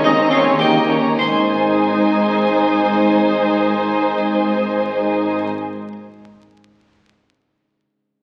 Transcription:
0.00 0.95 D#2 medium
0.00 0.58 D#3 soft
0.00 0.95 D#3 medium
0.00 0.62 G#3 soft
0.00 0.19 G#3 soft
0.00 0.19 C#4 soft
0.00 0.30 D#4 soft
0.00 0.62 G#4 soft
0.00 0.31 D#5 soft
0.04 0.58 C4 medium
0.04 0.29 D#4 medium
0.04 0.31 D#4 soft
0.04 0.31 A#5 soft
0.31 0.59 C#4 soft
0.31 0.87 D#4 soft
0.31 0.57 F4 medium
0.31 0.59 C#5 soft
0.31 0.60 G#5 soft
0.59 1.21 D#3 soft
0.59 0.89 A#3 soft
0.59 0.76 A#3 soft
0.59 0.76 C#4 soft
0.59 0.87 D#4 soft
0.59 1.14 G4 medium
0.59 0.87 D#5 soft
0.59 0.87 G5 soft
0.88 1.18 C#4 soft
0.88 1.38 D#4 soft
0.88 1.21 A#4 soft
0.88 1.18 C#5 soft
0.88 1.19 A#5 soft
1.18 5.45 G#1 soft
1.18 5.91 G#2 soft
1.18 5.45 G#2 soft
1.18 5.45 G#3 soft
1.18 5.45 D#4 soft
1.18 5.45 C5 medium
1.18 5.92 C5 medium
1.18 5.45 G#5 soft
1.25 5.98 G#3 soft
1.32 6.05 C4 soft
1.39 6.12 D#4 soft
1.46 6.19 C5 soft
1.53 6.26 D#5 soft

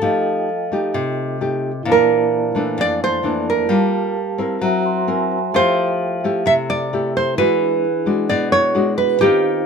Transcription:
0.00 0.92 F3 medium
0.00 0.48 A3 medium
0.00 0.48 D#4 medium
0.00 1.81 F4 soft
0.00 0.48 G4 medium
0.00 1.14 A4 medium
0.00 1.83 A4 soft
0.00 1.83 D#5 soft
0.06 1.84 G5 medium
0.72 1.37 A3 medium
0.72 1.37 D#4 medium
0.72 1.37 G4 medium
0.94 1.84 C3 medium
1.41 1.70 A3 soft
1.41 1.70 D#4 medium
1.41 1.71 G4 medium
1.83 2.75 A#2 medium
1.83 2.51 E3 medium
1.83 3.20 A#3 soft
1.83 2.52 D4 medium
1.83 3.20 E4 soft
1.83 3.21 C5 soft
1.87 3.22 D5 soft
1.87 3.23 A5 medium
1.92 2.80 A#4 medium
2.55 3.20 E3 medium
2.55 3.21 A3 medium
2.55 3.21 D4 medium
2.78 3.68 F2 medium
2.78 3.03 D5 medium
3.04 3.49 C5 medium
3.23 3.66 E3 medium
3.23 3.66 A3 soft
3.23 3.70 A#3 soft
3.23 3.67 D4 medium
3.23 3.70 E4 soft
3.23 3.70 C5 soft
3.23 3.71 D5 soft
3.23 3.71 A5 soft
3.50 4.82 A#4 medium
3.67 4.59 G3 medium
3.67 4.15 A#3 soft
3.67 4.15 F4 medium
3.67 4.58 G4 soft
3.67 4.60 F5 soft
3.72 4.61 A5 medium
4.38 5.04 C4 medium
4.38 5.04 E4 medium
4.38 5.04 A#4 medium
4.59 5.51 F#3 medium
4.59 5.50 F#4 medium
4.59 5.52 C5 soft
4.59 5.52 E5 medium
4.64 5.53 A#5 medium
4.86 5.07 C6 soft
5.07 5.37 C4 medium
5.07 5.37 E4 medium
5.07 5.38 A#4 medium
5.07 5.29 G#5 medium
5.31 5.52 F#5 soft
5.52 6.43 F3 medium
5.52 6.19 A3 medium
5.52 6.19 E4 medium
5.52 6.19 G4 medium
5.52 7.33 A4 soft
5.52 6.46 C5 medium
5.52 7.34 E5 soft
5.57 7.35 G5 soft
6.24 6.88 A3 medium
6.24 6.89 E4 medium
6.24 6.89 G4 medium
6.46 7.35 C3 medium
6.46 6.53 E5 medium
6.70 7.16 D5 medium
6.93 7.34 A3 soft
6.93 7.34 E4 medium
6.93 7.35 G4 medium
7.17 7.38 C5 medium
7.34 8.27 E3 medium
7.34 7.83 G#3 medium
7.34 9.16 E4 soft
7.34 9.17 G#4 soft
7.34 8.29 B4 medium
7.38 7.83 D4 soft
7.38 9.18 D4 soft
7.38 7.84 F#4 medium
7.38 9.19 F#5 soft
8.06 8.71 G#3 medium
8.06 8.71 D4 medium
8.06 8.72 F#4 medium
8.29 9.19 B2 medium
8.29 8.51 D5 medium
8.52 8.97 C#5 medium
8.75 9.17 G#3 medium
8.75 9.17 D4 medium
8.75 9.17 F#4 medium
8.98 9.21 B4 medium
9.19 9.65 D#3 medium
9.19 9.65 C4 medium
9.19 9.65 D#4 soft
9.19 9.65 F4 medium
9.19 9.65 G4 medium
9.19 9.65 G4 soft
9.19 9.65 G4 medium
9.23 9.65 C5 soft
9.23 9.65 F5 medium

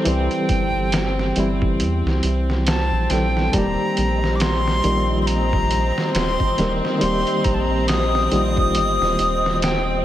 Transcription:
0.00 0.05 E3 medium
0.00 0.07 G3 medium
0.00 0.09 C4 medium
0.00 3.53 C4 medium
0.00 3.13 A4 medium
0.05 0.28 C2 medium
0.05 1.31 E3 medium
0.05 1.33 G3 medium
0.05 1.77 G5 medium
0.05 closed hi-hat medium
0.09 1.34 C4 medium
0.09 1.35 G4 medium
0.31 closed hi-hat soft
0.49 1.33 G1 medium
0.49 kick loud
0.49 closed hi-hat medium
0.92 snare loud
0.92 closed hi-hat medium
1.19 snare soft
1.36 1.81 G1 loud
1.36 1.76 E3 medium
1.36 1.77 G3 medium
1.36 1.78 C4 medium
1.36 1.78 E4 medium
1.36 closed hi-hat medium
1.62 kick loud
1.80 2.02 E2 medium
1.80 closed hi-hat medium
2.05 2.21 C2 loud
2.05 snare soft
2.23 2.92 C2 medium
2.23 closed hi-hat medium
2.50 snare soft
2.67 3.12 A5 loud
2.67 snare loud
2.67 closed hi-hat medium
2.92 3.08 A#1 medium
3.10 3.49 A#1 medium
3.10 3.49 E3 medium
3.10 3.50 G3 medium
3.10 3.50 C4 medium
3.10 3.51 A4 medium
3.10 3.55 G5 medium
3.10 snare medium
3.10 closed hi-hat medium
3.37 snare soft
3.51 3.76 D#1 medium
3.51 4.79 D#3 medium
3.51 4.80 G3 medium
3.51 10.04 C4 medium
3.51 10.04 D#5 medium
3.51 4.37 A#5 loud
3.51 kick loud
3.51 closed hi-hat medium
3.56 4.81 A#3 medium
3.56 4.82 G4 loud
3.97 4.81 A#1 medium
3.97 closed hi-hat medium
4.24 snare soft
4.36 4.42 D6 medium
4.40 5.21 C6 loud
4.40 snare loud
4.40 closed hi-hat medium
4.68 snare medium
4.84 5.92 A#1 loud
4.84 5.24 D#3 medium
4.84 5.25 G3 medium
4.84 5.25 A#3 medium
4.84 5.26 F4 medium
4.84 closed hi-hat medium
5.22 5.28 C6 medium
5.26 6.13 A#5 loud
5.26 closed hi-hat medium
5.53 kick medium
5.71 closed hi-hat medium
5.98 snare medium
6.13 6.37 D#1 loud
6.13 6.73 C6 loud
6.13 snare loud
6.13 closed hi-hat medium
6.40 kick medium
6.58 6.81 D#1 medium
6.58 6.97 D#3 medium
6.58 6.98 G3 medium
6.58 6.98 A#3 medium
6.58 6.99 A#4 medium
6.58 snare soft
6.58 closed hi-hat medium
6.85 snare soft
6.99 7.24 D#1 loud
6.99 8.26 D#3 medium
6.99 8.27 G3 medium
6.99 7.46 C6 loud
6.99 closed hi-hat medium
7.03 8.29 A#3 medium
7.03 8.30 G4 loud
7.27 closed hi-hat soft
7.44 8.28 A#1 medium
7.44 7.56 A#5 medium
7.44 kick loud
7.44 closed hi-hat medium
7.54 7.62 A5 medium
7.61 7.89 A#5 loud
7.88 9.61 D#6 loud
7.88 snare loud
7.88 closed hi-hat medium
8.15 snare soft
8.31 8.77 A#1 medium
8.31 8.72 D#3 medium
8.31 8.72 G3 medium
8.31 8.73 A#3 medium
8.31 8.73 F4 loud
8.31 closed hi-hat medium
8.57 kick medium
8.75 8.98 G1 medium
8.75 closed hi-hat medium
9.01 9.17 D#1 loud
9.01 snare soft
9.19 10.04 D#1 medium
9.19 closed hi-hat medium
9.46 snare soft
9.62 10.03 G5 medium
9.62 snare loud
9.62 closed hi-hat medium

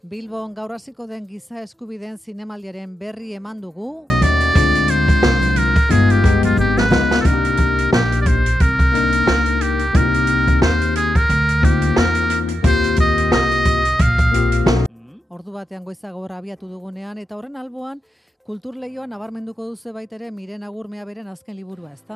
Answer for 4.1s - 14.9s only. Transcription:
4.10 4.24 D#5 loud
4.20 4.54 D#2 loud
4.20 4.51 A3 medium
4.20 4.51 C#4 medium
4.20 4.52 D#4 medium
4.20 4.52 F#4 medium
4.20 4.92 D5 loud
4.20 closed hi-hat medium
4.20 low conga medium
4.20 shaker medium
4.40 closed hi-hat soft
4.40 shaker soft
4.54 5.06 D2 loud
4.54 5.72 G#3 medium
4.54 5.73 C4 medium
4.54 5.73 D4 medium
4.54 5.74 F4 medium
4.54 kick loud
4.54 closed hi-hat loud
4.54 shaker medium
4.75 closed hi-hat medium
4.75 shaker soft
4.88 5.59 C5 loud
4.88 closed hi-hat medium
4.88 shaker soft
5.08 muted upright bass stroke medium
5.08 kick medium
5.08 closed hi-hat soft
5.08 shaker soft
5.22 5.73 C2 medium
5.22 snare loud
5.22 low conga medium
5.22 shaker medium
5.41 closed hi-hat medium
5.41 high conga medium
5.41 shaker medium
5.56 5.92 A#4 medium
5.56 closed hi-hat medium
5.56 high conga soft
5.56 low conga medium
5.56 shaker soft
5.76 muted upright bass stroke soft
5.76 kick loud
5.76 closed hi-hat medium
5.76 shaker soft
5.89 6.54 G1 loud
5.89 6.19 G#3 medium
5.89 6.19 B3 medium
5.89 6.20 D#4 medium
5.89 6.21 F4 medium
5.89 6.12 G#4 medium
5.89 closed hi-hat medium
5.89 shaker medium
6.10 6.44 G4 medium
6.10 closed hi-hat soft
6.10 shaker soft
6.22 6.82 G#3 medium
6.22 6.83 B3 medium
6.22 6.83 D#4 medium
6.22 6.84 G4 medium
6.22 kick medium
6.22 closed hi-hat medium
6.22 shaker soft
6.43 6.57 F4 medium
6.43 closed hi-hat medium
6.43 high conga medium
6.43 shaker soft
6.57 6.89 G#1 medium
6.57 6.80 G4 medium
6.57 shaker medium
6.77 7.20 B4 medium
6.77 snare medium
6.77 high conga medium
6.77 shaker soft
6.90 7.23 C#2 loud
6.90 7.20 G#3 medium
6.90 7.21 B3 medium
6.90 7.21 D#4 medium
6.90 7.22 F4 medium
6.90 snare medium
6.90 low conga medium
6.90 shaker medium
7.10 snare loud
7.10 shaker soft
7.21 8.42 A#3 medium
7.21 8.42 D4 medium
7.21 7.27 A4 medium
7.25 7.89 C2 medium
7.25 8.43 D#4 medium
7.25 7.33 F#4 medium
7.25 7.92 A#4 medium
7.25 kick loud
7.25 closed hi-hat medium
7.33 8.47 G4 medium
7.45 closed hi-hat medium
7.57 kick medium
7.57 closed hi-hat medium
7.78 closed hi-hat soft
7.92 8.57 A#1 medium
7.92 8.18 G4 medium
7.92 snare loud
8.12 closed hi-hat soft
8.21 8.29 D5 medium
8.26 8.63 C5 medium
8.26 kick medium
8.26 closed hi-hat medium
8.46 closed hi-hat medium
8.60 9.24 C2 medium
8.60 9.63 A#4 medium
8.60 kick medium
8.60 closed hi-hat medium
8.79 kick medium
8.79 closed hi-hat soft
8.92 9.81 A#3 medium
8.92 9.82 D4 medium
8.92 9.82 D#4 medium
8.92 9.83 A#4 medium
8.92 closed hi-hat medium
9.13 closed hi-hat medium
9.27 9.91 C#2 medium
9.27 snare loud
9.46 closed hi-hat soft
9.61 9.98 G4 medium
9.61 closed hi-hat medium
9.79 closed hi-hat soft
9.93 10.59 C2 medium
9.93 11.11 A#3 medium
9.93 11.12 C4 medium
9.93 11.12 D#4 medium
9.93 10.03 F4 medium
9.93 10.62 A#4 loud
9.93 kick loud
9.93 closed hi-hat medium
10.03 11.16 G4 medium
10.14 closed hi-hat medium
10.27 closed hi-hat medium
10.48 kick medium
10.48 closed hi-hat soft
10.62 11.26 D#2 medium
10.62 10.94 C5 medium
10.62 snare loud
10.82 closed hi-hat soft
10.96 11.18 G#4 medium
10.96 closed hi-hat medium
11.15 11.66 A#4 medium
11.15 kick medium
11.15 closed hi-hat medium
11.29 11.93 D2 medium
11.29 closed hi-hat medium
11.49 closed hi-hat soft
11.62 12.51 A#3 medium
11.62 12.52 C4 medium
11.62 12.52 D#4 medium
11.62 12.53 F4 medium
11.62 12.00 G4 medium
11.62 kick medium
11.62 closed hi-hat medium
11.82 closed hi-hat medium
11.96 12.61 E2 medium
11.96 12.39 A#4 medium
11.96 snare loud
12.15 closed hi-hat medium
12.30 closed hi-hat medium
12.49 closed hi-hat soft
12.63 13.28 D#2 medium
12.63 13.81 A#3 medium
12.63 13.81 C4 medium
12.63 13.82 F4 medium
12.63 13.82 G4 medium
12.63 12.97 C5 loud
12.63 kick loud
12.63 closed hi-hat medium
12.84 closed hi-hat medium
12.96 13.30 D#5 medium
12.96 kick medium
12.96 closed hi-hat medium
13.18 closed hi-hat soft
13.31 13.96 C2 medium
13.31 14.03 D#5 loud
13.31 snare loud
13.51 closed hi-hat soft
13.65 kick medium
13.65 closed hi-hat medium
13.85 closed hi-hat medium
13.99 14.63 A#1 medium
13.99 14.68 F5 medium
13.99 kick medium
13.99 closed hi-hat medium
14.18 kick medium
14.18 closed hi-hat soft
14.32 14.66 A#3 medium
14.32 14.67 C4 medium
14.32 14.67 F4 medium
14.32 14.68 G4 medium
14.32 closed hi-hat medium
14.52 closed hi-hat medium
14.65 14.86 B1 loud
14.65 14.86 A3 medium
14.65 14.86 C#4 medium
14.65 14.86 D#4 medium
14.65 14.86 F#4 medium
14.65 snare loud

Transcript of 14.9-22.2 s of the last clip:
Mm. Ordu batean goizago abiatu dugunean eta horren alboan kulturleioan nabarmenduko duzu baita ere Miren Agurmea beren azken liburua, ezta?